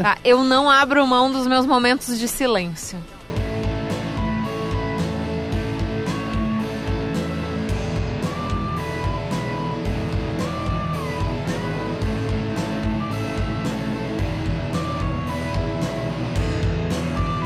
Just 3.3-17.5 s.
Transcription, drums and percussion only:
3.36 kick, open hi-hat
3.63 kick
3.90 snare, open hi-hat
4.17 kick
4.44 open hi-hat
4.71 kick
4.98 snare, open hi-hat
5.52 kick, open hi-hat
5.79 kick
6.06 snare, open hi-hat
6.33 kick
6.60 open hi-hat
6.88 kick
7.14 snare, open hi-hat
7.69 kick, crash
7.96 kick
8.22 snare, open hi-hat
8.50 kick
8.76 open hi-hat
9.04 kick
9.31 snare, open hi-hat
9.85 kick, open hi-hat
10.13 kick
10.39 snare, open hi-hat
10.66 kick
10.93 open hi-hat
11.20 kick
11.47 snare, open hi-hat
12.02 kick, open hi-hat
12.29 kick
12.56 snare, open hi-hat
12.83 kick
13.11 open hi-hat
13.38 kick
13.65 snare, open hi-hat
14.19 kick, open hi-hat
14.46 kick
14.73 snare, open hi-hat
15.00 kick
15.27 open hi-hat
15.54 kick
15.81 snare, open hi-hat
16.36 kick, crash
16.63 kick
16.90 snare, open hi-hat
17.17 kick

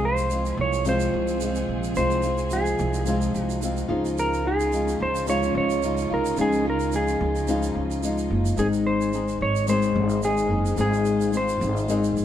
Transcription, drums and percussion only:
0.18 shaker
0.30 shaker
0.46 shaker
0.73 shaker
0.85 shaker
1.00 shaker
1.28 shaker
1.41 shaker
1.55 shaker
1.84 shaker
1.95 shaker
2.11 shaker
2.22 shaker
2.38 shaker
2.51 shaker
2.66 shaker
2.79 shaker
2.94 shaker
3.06 shaker
3.21 shaker
3.35 shaker
3.50 shaker
3.62 shaker
3.77 shaker
4.05 shaker
4.18 shaker
4.34 shaker
4.60 shaker
4.73 shaker
4.88 shaker
5.15 shaker
5.27 shaker
5.43 shaker
5.70 shaker
5.83 shaker
5.97 shaker
6.25 shaker
6.37 shaker
6.53 shaker
6.80 shaker
6.92 shaker
7.08 shaker
7.36 shaker
7.48 shaker
7.63 shaker
7.91 shaker
8.03 shaker
8.18 shaker
8.46 shaker
8.57 shaker
8.73 shaker
9.01 shaker
9.13 shaker
9.28 shaker
9.56 shaker
9.68 shaker
9.82 shaker
10.10 shaker
10.22 shaker
10.37 shaker
10.66 shaker
10.77 shaker
10.93 shaker
11.05 shaker
11.21 shaker
11.33 shaker
11.49 shaker
11.62 shaker
11.77 shaker
11.89 shaker
12.04 shaker
12.17 shaker

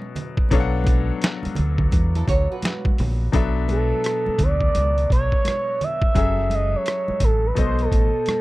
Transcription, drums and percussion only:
0.02 muted conga
0.16 closed hi-hat, low conga
0.37 kick
0.49 kick, closed hi-hat, muted conga
0.84 kick, closed hi-hat, high conga
1.22 snare, closed hi-hat, muted conga
1.43 closed hi-hat, high conga
1.55 closed hi-hat, low conga
1.78 kick, low conga
1.91 kick, closed hi-hat, high conga
2.15 closed hi-hat
2.28 kick, closed hi-hat
2.62 snare, closed hi-hat, muted conga, high conga
2.85 kick, muted conga, high conga
2.98 open hi-hat, low conga
3.33 kick, closed hi-hat, muted conga
3.68 closed hi-hat, high conga
4.04 cross-stick, closed hi-hat, muted conga
4.26 high conga
4.39 kick, closed hi-hat, low conga
4.61 kick
4.75 closed hi-hat, muted conga, high conga
4.98 closed hi-hat, muted conga
5.10 kick, closed hi-hat
5.32 kick
5.45 cross-stick, closed hi-hat, muted conga, high conga
5.81 closed hi-hat, low conga
6.02 kick
6.15 kick, closed hi-hat, muted conga
6.37 muted conga
6.50 closed hi-hat, high conga
6.86 cross-stick, closed hi-hat, muted conga
7.08 high conga
7.20 kick, closed hi-hat, low conga
7.56 kick, closed hi-hat, muted conga, high conga
7.79 closed hi-hat
7.92 kick, closed hi-hat
8.26 cross-stick, closed hi-hat, muted conga, high conga

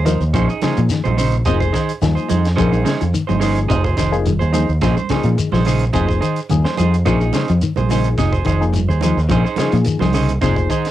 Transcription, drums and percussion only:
0.06 closed hi-hat, high conga, shekere
0.21 shekere
0.34 kick, closed hi-hat, high conga, low conga, shekere
0.50 shekere
0.62 snare, closed hi-hat, high conga, shekere
0.77 closed hi-hat, shekere
0.89 snare, closed hi-hat, high conga, shekere
1.05 high conga, low conga, shekere
1.18 open hi-hat, high conga, shekere
1.32 closed hi-hat, low conga, shekere
1.45 kick, closed hi-hat, high conga, shekere
1.60 kick, shekere
1.74 kick, snare, closed hi-hat, shekere
1.89 closed hi-hat, shekere
2.02 snare, closed hi-hat, high conga, shekere
2.17 shekere
2.29 closed hi-hat, high conga, shekere
2.45 snare, closed hi-hat, shekere
2.57 kick, closed hi-hat, high conga, low conga, shekere
2.73 high conga, shekere
2.86 snare, closed hi-hat, high conga, shekere
3.01 closed hi-hat, shekere
3.14 closed hi-hat, high conga, shekere
3.29 high conga, low conga, shekere
3.42 open hi-hat, high conga, shekere
3.56 closed hi-hat, shekere
3.70 kick, closed hi-hat, high conga, shekere
3.85 kick, shekere
3.97 kick, snare, closed hi-hat, shekere
4.13 shekere
4.26 closed hi-hat, high conga, shekere
4.41 shekere
4.54 closed hi-hat, high conga, shekere
4.69 shekere
4.81 kick, snare, closed hi-hat, high conga, low conga, shekere
4.97 high conga, shekere
5.09 kick, snare, closed hi-hat, high conga, shekere
5.23 closed hi-hat, shekere
5.38 closed hi-hat, high conga, shekere
5.52 snare, high conga, low conga, shekere
5.65 open hi-hat, high conga, shekere
5.79 closed hi-hat, shekere
5.93 kick, closed hi-hat, high conga, shekere
6.09 kick, shekere
6.22 closed hi-hat, shekere
6.36 closed hi-hat, shekere
6.49 closed hi-hat, high conga, shekere
6.65 snare, shekere
6.77 closed hi-hat, high conga, shekere
6.94 closed hi-hat, shekere
7.06 kick, closed hi-hat, high conga, low conga, shekere
7.21 shekere
7.33 snare, closed hi-hat, high conga, shekere
7.48 closed hi-hat, shekere
7.61 closed hi-hat, high conga, shekere
7.76 high conga, low conga, shekere
7.89 open hi-hat, high conga, shekere
8.04 closed hi-hat, shekere
8.18 kick, snare, closed hi-hat, shekere
8.33 kick, shekere
8.45 kick, closed hi-hat, shekere
8.62 shekere
8.73 closed hi-hat, high conga, shekere
8.91 shekere
9.01 closed hi-hat, high conga, shekere
9.18 shekere
9.29 kick, closed hi-hat, high conga, low conga, shekere
9.46 shekere
9.56 snare, closed hi-hat, high conga, shekere
9.72 closed hi-hat, shekere
9.85 closed hi-hat, high conga, shekere
9.99 snare, high conga, low conga, shekere
10.13 open hi-hat, high conga, shekere
10.27 closed hi-hat, low conga, shekere
10.41 kick, snare, closed hi-hat, high conga, shekere
10.57 kick, shekere
10.70 kick, closed hi-hat, shekere
10.85 snare, closed hi-hat, shekere

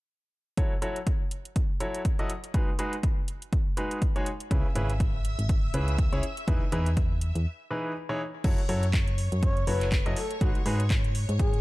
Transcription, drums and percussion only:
0.57 kick, closed hi-hat
0.82 closed hi-hat
0.96 closed hi-hat
1.07 kick, closed hi-hat
1.31 closed hi-hat
1.45 closed hi-hat
1.56 kick, closed hi-hat
1.80 closed hi-hat
1.94 closed hi-hat
2.05 kick, closed hi-hat
2.19 closed hi-hat
2.30 closed hi-hat
2.44 closed hi-hat
2.54 kick, closed hi-hat
2.79 closed hi-hat
2.93 closed hi-hat
3.03 kick, closed hi-hat
3.28 closed hi-hat
3.42 closed hi-hat
3.53 kick, closed hi-hat
3.77 closed hi-hat
3.91 closed hi-hat
4.02 kick, closed hi-hat
4.16 closed hi-hat
4.26 closed hi-hat
4.40 closed hi-hat
4.51 kick, closed hi-hat
4.75 closed hi-hat
4.90 closed hi-hat
5.00 kick, closed hi-hat
5.25 closed hi-hat
5.39 closed hi-hat
5.49 kick, closed hi-hat
5.74 closed hi-hat
5.88 closed hi-hat
5.98 kick, closed hi-hat
6.13 closed hi-hat
6.23 closed hi-hat
6.37 closed hi-hat
6.48 kick, closed hi-hat
6.72 closed hi-hat
6.86 closed hi-hat
6.97 kick, closed hi-hat
7.21 closed hi-hat
7.35 closed hi-hat
8.44 kick, closed hi-hat, crash
8.58 closed hi-hat
8.69 open hi-hat
8.83 closed hi-hat
8.93 kick, clap, closed hi-hat
9.08 closed hi-hat
9.18 open hi-hat
9.32 closed hi-hat
9.43 kick, closed hi-hat
9.57 closed hi-hat
9.67 open hi-hat
9.81 clap, closed hi-hat
9.92 kick, clap, closed hi-hat
10.06 closed hi-hat
10.16 open hi-hat
10.31 closed hi-hat
10.41 kick, closed hi-hat
10.55 closed hi-hat
10.66 open hi-hat
10.80 closed hi-hat
10.90 kick, clap, closed hi-hat
11.04 closed hi-hat
11.15 open hi-hat
11.29 closed hi-hat
11.39 kick, closed hi-hat
11.54 closed hi-hat

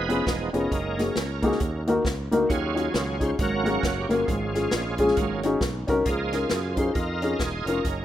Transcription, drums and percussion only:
0.10 closed hi-hat
0.27 kick, snare, closed hi-hat
0.54 closed hi-hat
0.72 kick, closed hi-hat
0.98 snare, closed hi-hat
1.16 snare, closed hi-hat
1.43 kick, closed hi-hat
1.52 snare
1.60 kick, closed hi-hat
1.87 closed hi-hat
2.05 kick, snare, closed hi-hat
2.32 closed hi-hat
2.50 kick, closed hi-hat
2.77 closed hi-hat
2.94 snare, closed hi-hat
3.21 kick, closed hi-hat
3.39 kick, closed hi-hat
3.66 closed hi-hat
3.83 kick, snare, closed hi-hat
4.10 closed hi-hat
4.28 kick, closed hi-hat
4.55 snare, closed hi-hat
4.71 snare, closed hi-hat
4.98 kick, closed hi-hat
5.08 snare
5.17 kick, closed hi-hat
5.43 closed hi-hat
5.61 kick, snare, closed hi-hat
5.88 kick, closed hi-hat
6.05 kick, closed hi-hat
6.32 snare, closed hi-hat
6.49 snare, closed hi-hat
6.77 kick, closed hi-hat
6.95 kick, closed hi-hat
7.22 closed hi-hat
7.39 kick, snare, closed hi-hat
7.67 closed hi-hat
7.85 kick, closed hi-hat

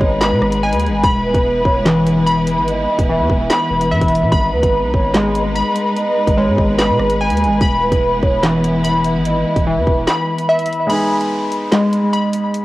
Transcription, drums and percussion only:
0.01 kick
0.21 snare, clap, closed hi-hat
0.42 cross-stick
0.52 closed hi-hat
0.73 closed hi-hat
0.80 closed hi-hat
0.86 closed hi-hat
1.03 kick, closed hi-hat
1.34 kick, closed hi-hat
1.65 kick
1.86 snare, clap, closed hi-hat
2.07 closed hi-hat
2.27 closed hi-hat
2.47 closed hi-hat
2.68 closed hi-hat
2.99 kick, closed hi-hat
3.30 kick
3.50 snare, clap, closed hi-hat
3.81 closed hi-hat
4.01 kick, closed hi-hat
4.08 closed hi-hat
4.15 closed hi-hat
4.32 kick, closed hi-hat
4.63 kick, closed hi-hat
4.94 kick
5.14 snare, clap, closed hi-hat
5.35 closed hi-hat
5.56 closed hi-hat
5.76 closed hi-hat
5.97 closed hi-hat
6.27 kick, closed hi-hat
6.58 kick
6.79 snare, clap, closed hi-hat
6.99 cross-stick
7.10 closed hi-hat
7.30 closed hi-hat
7.37 closed hi-hat
7.44 closed hi-hat
7.61 kick, closed hi-hat
7.92 kick, closed hi-hat
8.23 kick
8.43 snare, clap, closed hi-hat
8.64 closed hi-hat
8.85 closed hi-hat
9.04 closed hi-hat
9.25 closed hi-hat
9.56 kick, closed hi-hat
9.87 kick
10.07 snare, clap, closed hi-hat
10.38 closed hi-hat
10.59 closed hi-hat
10.66 closed hi-hat
10.73 closed hi-hat
10.90 closed hi-hat
11.21 closed hi-hat
11.52 closed hi-hat
11.72 snare, clap, closed hi-hat
11.93 closed hi-hat
12.13 closed hi-hat
12.33 closed hi-hat
12.54 closed hi-hat

